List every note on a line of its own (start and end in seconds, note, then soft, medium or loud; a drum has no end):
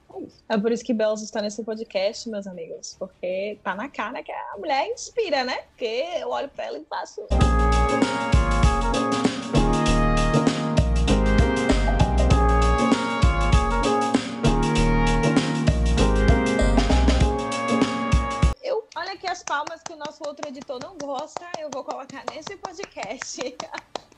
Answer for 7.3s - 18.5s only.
7.30 7.43 G#2 medium
7.30 7.43 C3 medium
7.30 7.43 G#3 medium
7.30 7.39 A#3 medium
7.30 7.44 C4 medium
7.30 7.43 G4 medium
7.30 7.43 A#4 loud
7.30 7.40 C5 medium
7.30 7.58 D#5 medium
7.30 7.43 F5 medium
7.30 7.43 G5 medium
7.30 7.44 G#5 medium
7.38 7.83 A#1 loud
7.38 7.73 A#2 medium
7.38 7.74 A#3 medium
7.38 7.74 C#4 medium
7.38 7.98 G#4 loud
7.38 7.75 G#4 medium
7.38 7.74 C5 medium
7.38 kick loud
7.38 closed hi-hat medium
7.42 9.22 A#3 medium
7.42 9.22 G#4 medium
7.42 9.22 C#5 medium
7.59 closed hi-hat soft
7.72 closed hi-hat medium
7.89 8.64 A#2 medium
7.89 8.64 A#3 medium
7.89 8.65 C#4 medium
7.89 8.65 C5 medium
7.89 closed hi-hat medium
7.93 8.66 G#4 medium
8.01 8.29 A#4 medium
8.01 snare loud
8.01 tambourine medium
8.20 closed hi-hat soft
8.32 8.60 G#1 loud
8.32 8.61 F4 medium
8.32 kick medium
8.32 closed hi-hat medium
8.51 closed hi-hat soft
8.63 8.90 F1 loud
8.63 8.80 G#4 medium
8.63 kick medium
8.63 closed hi-hat medium
8.81 8.94 A#4 medium
8.81 closed hi-hat soft
8.92 9.54 A#2 medium
8.92 9.53 A#3 medium
8.92 9.54 C#4 medium
8.92 9.22 G#4 medium
8.92 9.56 G#4 medium
8.92 9.55 C5 medium
8.92 closed hi-hat medium
9.12 snare soft
9.12 closed hi-hat medium
9.24 snare loud
9.24 tambourine medium
9.42 closed hi-hat soft
9.53 9.71 D#1 loud
9.53 10.16 D#3 loud
9.53 10.16 A#3 medium
9.53 10.75 A#3 medium
9.53 10.16 C#4 medium
9.53 10.17 F4 medium
9.53 10.75 G#4 medium
9.53 10.17 G#4 loud
9.53 10.75 D#5 medium
9.53 closed hi-hat medium
9.73 closed hi-hat medium
9.86 10.28 D#1 loud
9.86 closed hi-hat loud
10.17 closed hi-hat medium
10.33 11.08 D#3 medium
10.33 11.08 A#3 medium
10.33 11.09 C#4 medium
10.33 11.09 F4 medium
10.33 11.10 A#4 medium
10.33 closed hi-hat medium
10.47 snare loud
10.47 tambourine medium
10.77 11.05 A#1 loud
10.77 11.06 D#5 medium
10.77 kick loud
10.77 closed hi-hat medium
10.96 closed hi-hat medium
11.08 11.35 G#1 loud
11.08 11.34 G#2 loud
11.08 11.34 G#3 medium
11.08 11.99 G#3 medium
11.08 11.34 C4 medium
11.08 11.99 G4 medium
11.08 11.35 G4 medium
11.08 11.35 A#4 loud
11.08 11.99 C5 medium
11.08 11.37 C5 medium
11.08 closed hi-hat medium
11.26 closed hi-hat soft
11.38 12.05 C3 loud
11.38 12.06 G#3 medium
11.38 11.47 A#3 medium
11.38 12.07 G4 medium
11.38 12.07 A#4 loud
11.38 11.68 F5 medium
11.38 kick loud
11.38 closed hi-hat medium
11.46 12.09 C4 medium
11.56 closed hi-hat medium
11.69 11.97 G1 medium
11.69 11.87 C5 medium
11.69 11.86 D#5 medium
11.69 snare loud
11.69 tambourine medium
11.87 12.00 F5 medium
11.87 11.98 G5 medium
11.99 12.27 B1 loud
11.99 12.17 D#5 medium
11.99 12.17 G5 medium
11.99 12.28 G#5 medium
11.99 kick medium
11.99 closed hi-hat medium
12.18 12.28 C5 medium
12.18 12.48 D#5 medium
12.18 closed hi-hat medium
12.28 12.73 A#1 loud
12.28 12.63 A#2 medium
12.28 12.63 A#3 medium
12.28 14.11 A#3 medium
12.28 12.64 C#4 medium
12.28 14.11 G#4 medium
12.28 12.89 G#4 loud
12.28 12.65 G#4 medium
12.28 12.64 C5 medium
12.28 14.11 C#5 loud
12.28 kick loud
12.28 closed hi-hat loud
12.49 closed hi-hat soft
12.62 closed hi-hat medium
12.78 13.53 A#2 medium
12.78 13.54 A#3 medium
12.78 13.55 C#4 medium
12.78 13.54 C5 medium
12.78 closed hi-hat medium
12.83 13.55 G#4 medium
12.92 13.20 A#4 medium
12.92 snare loud
12.92 tambourine medium
13.10 closed hi-hat soft
13.22 13.49 G#1 loud
13.22 13.50 F4 medium
13.22 kick loud
13.22 closed hi-hat medium
13.41 closed hi-hat soft
13.52 13.80 F1 loud
13.52 13.69 G#4 medium
13.52 kick medium
13.52 closed hi-hat medium
13.70 13.83 A#4 medium
13.70 closed hi-hat soft
13.82 14.44 A#2 medium
13.82 14.43 A#3 medium
13.82 14.44 C#4 medium
13.82 14.12 G#4 medium
13.82 14.45 G#4 medium
13.82 14.45 C5 medium
13.82 closed hi-hat medium
14.01 closed hi-hat medium
14.14 snare loud
14.14 tambourine medium
14.43 14.61 D#1 loud
14.43 15.05 D#3 loud
14.43 15.06 A#3 medium
14.43 15.65 C#4 medium
14.43 15.06 C#4 medium
14.43 15.07 F4 medium
14.43 15.07 G#4 loud
14.43 15.65 A#4 loud
14.43 closed hi-hat medium
14.63 closed hi-hat medium
14.75 15.18 D#1 loud
14.75 closed hi-hat loud
15.07 closed hi-hat medium
15.23 15.97 D#3 medium
15.23 15.98 A#3 medium
15.23 15.98 C#4 medium
15.23 15.99 F4 medium
15.23 15.99 A#4 medium
15.23 closed hi-hat medium
15.36 snare loud
15.36 tambourine medium
15.55 closed hi-hat soft
15.67 15.94 A#1 loud
15.67 15.96 D#5 medium
15.67 kick medium
15.67 closed hi-hat medium
15.86 closed hi-hat soft
15.97 16.25 G#1 loud
15.97 16.23 G#2 loud
15.97 16.88 G#3 medium
15.97 16.24 G#3 medium
15.97 16.24 C4 medium
15.97 16.88 G4 medium
15.97 16.25 G4 medium
15.97 16.25 A#4 loud
15.97 16.88 C5 medium
15.97 16.27 C5 medium
15.97 closed hi-hat medium
16.16 closed hi-hat soft
16.27 16.95 C3 medium
16.27 16.95 G#3 medium
16.27 16.37 A#3 medium
16.27 16.96 G4 medium
16.27 16.97 A#4 loud
16.27 16.58 F5 medium
16.27 kick loud
16.27 closed hi-hat medium
16.36 16.99 C4 medium
16.46 closed hi-hat medium
16.59 16.86 G1 medium
16.59 16.76 C5 medium
16.59 16.76 D#5 medium
16.59 tambourine medium
16.77 16.89 F5 medium
16.77 16.88 G5 medium
16.77 snare medium
16.89 17.17 B1 loud
16.89 17.07 D#5 medium
16.89 17.07 G5 medium
16.89 17.18 G#5 medium
16.89 snare loud
17.08 17.18 C5 medium
17.08 17.38 D#5 medium
17.08 snare loud
17.18 17.53 A#2 medium
17.18 17.53 A#3 medium
17.18 17.54 C#4 medium
17.18 17.55 G#4 medium
17.18 17.54 C5 medium
17.18 kick loud
17.18 closed hi-hat loud
17.22 18.53 A#3 medium
17.22 18.53 G#4 medium
17.22 18.53 C#5 medium
17.39 closed hi-hat soft
17.52 closed hi-hat medium
17.68 18.43 A#2 medium
17.68 18.44 A#3 medium
17.68 18.45 C#4 medium
17.68 18.44 C5 medium
17.68 closed hi-hat soft
17.72 18.45 G#4 medium
17.82 snare loud
18.12 kick medium
18.12 closed hi-hat medium
18.30 closed hi-hat soft
18.42 kick medium
18.42 closed hi-hat medium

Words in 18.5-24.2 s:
Eu, olha aqui as palmas que o nosso outro editor não gosta, eu vou colocar nesse podcast.